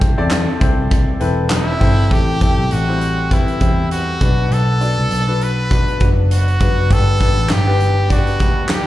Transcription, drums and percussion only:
0.01 kick, closed hi-hat
0.31 snare, clap, closed hi-hat
0.61 kick, closed hi-hat
0.91 kick, closed hi-hat
1.20 closed hi-hat
1.50 snare, clap, closed hi-hat
1.80 kick, snare, open hi-hat
2.11 kick, closed hi-hat
2.41 kick, closed hi-hat
2.71 closed hi-hat
3.01 closed hi-hat
3.31 kick, closed hi-hat
3.48 closed hi-hat
3.60 kick, closed hi-hat
3.91 closed hi-hat
4.21 kick, closed hi-hat
4.51 closed hi-hat
4.81 closed hi-hat
5.11 closed hi-hat
5.41 closed hi-hat
5.71 kick, closed hi-hat
5.88 closed hi-hat
6.00 kick, closed hi-hat
6.31 closed hi-hat
6.48 closed hi-hat
6.60 kick, closed hi-hat
6.91 kick, closed hi-hat
7.20 kick, closed hi-hat
7.49 snare, clap, closed hi-hat
7.80 closed hi-hat
8.10 kick, closed hi-hat
8.27 closed hi-hat
8.39 kick, closed hi-hat
8.69 snare, clap, closed hi-hat

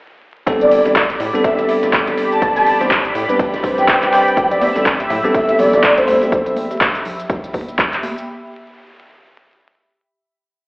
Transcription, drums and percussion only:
0.47 kick, closed hi-hat, ride, shaker
0.61 closed hi-hat, shaker
0.71 open hi-hat, ride
0.85 ride, shaker
0.96 kick, snare, clap, closed hi-hat, ride, shaker
1.10 closed hi-hat, ride, shaker
1.20 open hi-hat, ride
1.35 shaker
1.44 kick, closed hi-hat, ride, shaker
1.59 closed hi-hat, ride, shaker
1.69 open hi-hat, ride
1.83 snare, closed hi-hat, shaker
1.93 kick, snare, clap, closed hi-hat, open hi-hat, shaker
2.07 closed hi-hat, ride, shaker
2.18 open hi-hat, ride
2.32 shaker
2.42 kick, closed hi-hat, ride, shaker
2.56 snare, closed hi-hat, shaker
2.66 open hi-hat, ride
2.81 snare, shaker
2.91 kick, snare, clap, closed hi-hat, ride, shaker
3.05 closed hi-hat, shaker
3.15 open hi-hat, ride
3.29 closed hi-hat, shaker
3.39 kick, closed hi-hat, ride, shaker
3.54 snare, closed hi-hat, shaker
3.64 kick, snare, open hi-hat, ride
3.78 snare, closed hi-hat, shaker
3.88 kick, snare, clap, closed hi-hat, ride, shaker
4.03 clap, closed hi-hat, shaker
4.13 snare, open hi-hat, ride
4.27 shaker
4.37 kick, closed hi-hat, ride, shaker
4.51 closed hi-hat, low conga, shaker
4.61 open hi-hat, ride, muted conga, high conga
4.76 ride, muted conga, shaker
4.86 kick, snare, clap, closed hi-hat, ride, shaker
5.00 closed hi-hat, ride, shaker
5.10 open hi-hat, ride, low conga
5.25 shaker
5.35 kick, closed hi-hat, ride, shaker
5.49 closed hi-hat, ride, shaker
5.59 open hi-hat, ride, muted conga, high conga, low conga
5.73 snare, closed hi-hat, shaker
5.83 kick, snare, clap, closed hi-hat, open hi-hat, shaker
5.98 closed hi-hat, ride, shaker
6.08 open hi-hat, ride, high conga
6.22 muted conga, shaker
6.32 kick, closed hi-hat, shaker
6.46 closed hi-hat, low conga, shaker
6.56 open hi-hat, muted conga, high conga
6.71 muted conga, shaker
6.81 kick, clap, closed hi-hat, shaker
6.95 closed hi-hat, shaker
7.05 open hi-hat, low conga
7.20 closed hi-hat, shaker
7.30 kick, closed hi-hat, shaker
7.44 closed hi-hat, shaker
7.53 kick, open hi-hat, high conga
7.68 closed hi-hat, shaker
7.79 kick, clap, closed hi-hat, shaker
7.93 clap, closed hi-hat, shaker
8.03 open hi-hat, high conga
8.18 shaker

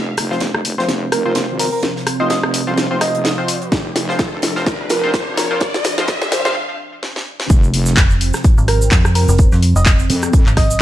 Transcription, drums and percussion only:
0.17 cross-stick, closed hi-hat, open hi-hat
0.32 snare
0.40 snare, closed hi-hat
0.55 cross-stick
0.65 closed hi-hat, open hi-hat
0.79 snare
0.89 snare, closed hi-hat
1.12 cross-stick, closed hi-hat, open hi-hat
1.35 snare, closed hi-hat
1.59 open hi-hat
1.83 snare, closed hi-hat
1.96 snare
2.07 cross-stick, closed hi-hat, open hi-hat
2.30 snare, closed hi-hat
2.43 cross-stick
2.54 closed hi-hat, open hi-hat
2.78 snare, closed hi-hat
3.01 cross-stick, snare, closed hi-hat, open hi-hat
3.15 closed hi-hat
3.25 snare, closed hi-hat
3.48 snare, closed hi-hat, open hi-hat
3.62 closed hi-hat
3.72 kick, snare, closed hi-hat
3.96 snare, closed hi-hat, open hi-hat
4.09 snare
4.19 kick, snare, closed hi-hat
4.42 snare, closed hi-hat, open hi-hat
4.56 snare
4.66 kick, snare, closed hi-hat
4.90 snare, closed hi-hat, open hi-hat
5.14 kick, snare, closed hi-hat
5.37 snare, closed hi-hat, open hi-hat
5.61 kick, snare, closed hi-hat
5.74 snare
5.84 snare, closed hi-hat, open hi-hat
5.98 snare
6.08 kick, snare, closed hi-hat
6.22 snare
6.32 snare, closed hi-hat, open hi-hat
6.45 snare
7.03 snare
7.16 snare
7.40 snare
7.50 kick, closed hi-hat, shaker
7.63 shaker
7.74 closed hi-hat, open hi-hat
7.86 snare, shaker
7.97 kick, snare, clap, closed hi-hat, shaker
8.10 shaker
8.21 closed hi-hat, open hi-hat
8.33 cross-stick, snare, shaker
8.44 kick, closed hi-hat, shaker
8.58 shaker
8.68 cross-stick, closed hi-hat, open hi-hat
8.81 shaker
8.91 kick, snare, clap, closed hi-hat, shaker
9.05 cross-stick, shaker
9.15 open hi-hat
9.28 shaker
9.38 kick, closed hi-hat, shaker
9.52 snare, shaker
9.62 closed hi-hat, open hi-hat
9.76 shaker
9.86 kick, snare, clap, closed hi-hat, shaker
9.99 shaker
10.10 closed hi-hat, open hi-hat
10.22 cross-stick, shaker
10.33 kick, closed hi-hat, shaker
10.46 clap, shaker
10.57 kick, cross-stick, snare, closed hi-hat, open hi-hat
10.70 closed hi-hat, shaker

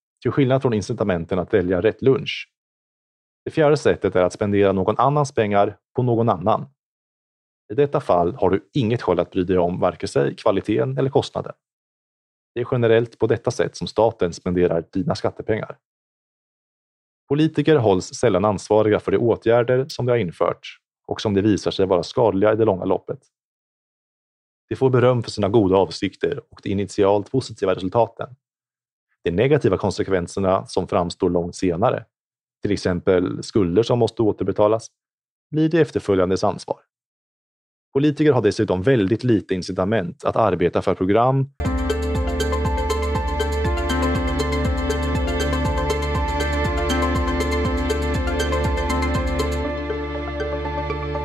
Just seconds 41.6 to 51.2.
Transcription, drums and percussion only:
41.65 kick, shaker
41.78 shaker
41.90 shaker
42.02 shaker
42.15 kick, shaker
42.29 shaker
42.40 shaker
42.53 shaker
42.65 kick, shaker
42.78 shaker
42.90 shaker
43.03 shaker
43.15 kick, shaker
43.28 shaker
43.40 shaker
43.52 shaker
43.65 kick, shaker
43.77 shaker
43.89 shaker
44.03 shaker
44.15 kick, shaker
44.27 shaker
44.39 shaker
44.52 shaker
44.65 kick, shaker
44.77 shaker
44.90 shaker
45.03 shaker
45.15 kick, shaker
45.28 shaker
45.41 shaker
45.53 shaker
45.65 kick, shaker
45.77 shaker
45.90 shaker
46.02 shaker
46.15 kick, shaker
46.28 shaker
46.40 shaker
46.53 shaker
46.65 kick, shaker
46.77 shaker
46.89 shaker
47.02 shaker
47.15 kick, shaker
47.27 shaker
47.41 shaker
47.51 shaker
47.65 kick, shaker
47.77 shaker
47.90 shaker
48.02 shaker
48.14 kick, shaker
48.27 shaker
48.40 shaker
48.53 shaker
48.64 kick, shaker
48.77 shaker
48.90 shaker
49.02 shaker
49.14 kick, shaker
49.27 shaker
49.39 shaker
49.52 shaker

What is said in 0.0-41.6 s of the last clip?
Till skillnad från incitamenten att välja rätt lunch det fjärde sättet är att spendera någon annans pengar på någon annan. I detta fall har du inget skäl att bry dig om varken sig kvaliteten eller kostnaden. Det är generellt på detta sätt som staten spenderar dina skattepengar. Politiker hålls sällan ansvariga för de åtgärder som de har infört och som det visar sig vara skadliga i det långa loppet. De får beröm för sina goda avsikter och de initialt positiva resultaten. De negativa konsekvenserna som framstår långt senare till exempel skulder som måste återbetalas, blir de efterföljandes ansvar. Politiker har dessutom väldigt lite incitament att arbeta för program